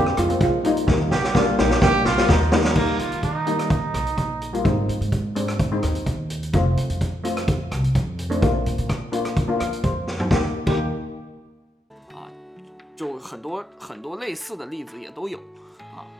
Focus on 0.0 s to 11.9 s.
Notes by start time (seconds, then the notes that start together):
Already playing: F2 A#3 D4 F4 G4
0.06 cross-stick
0.17 F2 G#3 F4, cross-stick, closed hi-hat
0.28 A#3 C4 F4, closed hi-hat
0.41 A#1 G#3 F4, kick, closed hi-hat
0.64 G3 A#3 D#4 F4, closed hi-hat
0.77 closed hi-hat
0.87 D#2 G3 A#3 D#4, kick, snare
1.11 A#1 G4, snare
1.24 snare
1.34 G3 A#3 D4 F4, kick, snare
1.58 A#1 G3 A#3 D#4 G4, snare
1.71 snare
1.81 G3 A#3 D4 G4, kick, snare
2.05 A#1 F4, snare
2.18 G3 A#3 F4, snare
2.29 D#2 D#4, kick, snare
2.52 G3 A#3 D#4, snare
2.64 snare
2.76 D#2 G3 A#3 D#4, kick, crash
2.99 D#3 F4, closed hi-hat
3.12 D#3, closed hi-hat
3.23 D#4, kick, closed hi-hat
3.47 G3 A#3 D#4, closed hi-hat
3.59 cross-stick, closed hi-hat
3.70 D#4, kick, closed hi-hat
3.94 A#1, cross-stick, closed hi-hat
4.07 closed hi-hat
4.17 A#1, kick, closed hi-hat
4.42 closed hi-hat
4.53 G3 A#3 F4, closed hi-hat
4.64 G#1 G#3 C4 D#4, kick, closed hi-hat
4.89 G#2, closed hi-hat
5.01 G#2, closed hi-hat
5.12 kick, closed hi-hat
5.36 G#3 C4 D4, closed hi-hat
5.48 cross-stick, closed hi-hat
5.59 kick, closed hi-hat
5.72 G#3 C4 D#4
5.83 D#2, cross-stick, closed hi-hat
5.95 closed hi-hat
6.06 D#2, kick, closed hi-hat
6.30 closed hi-hat
6.43 closed hi-hat
6.53 F1 A3 C4 F4, kick, closed hi-hat
6.77 F2, closed hi-hat
6.90 F2, closed hi-hat
7.01 kick, closed hi-hat
7.24 A3 C4 F4, closed hi-hat
7.37 cross-stick, closed hi-hat
7.48 kick, closed hi-hat
7.72 C2, cross-stick, closed hi-hat
7.84 closed hi-hat
7.95 F2, kick, closed hi-hat
8.19 closed hi-hat
8.30 A3 C4 D4, closed hi-hat
8.42 A#1 A#3 D4 F4, kick, closed hi-hat
8.66 A#2, closed hi-hat
8.78 A#2, closed hi-hat
8.89 kick, cross-stick, closed hi-hat
9.12 A#3 D4 F4, closed hi-hat
9.25 cross-stick, closed hi-hat
9.36 kick, closed hi-hat
9.48 A#3 D4 F4
9.59 F2 F5, cross-stick, closed hi-hat
9.73 closed hi-hat
9.84 F2 C5, kick, closed hi-hat
10.07 snare
10.20 floor tom
10.31 D#2 A#3 D#4 G4, kick, snare
10.66 D#2 A#3 D#4 G4, kick, crash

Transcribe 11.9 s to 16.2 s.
啊，就很多很多类似的例子也都有啊。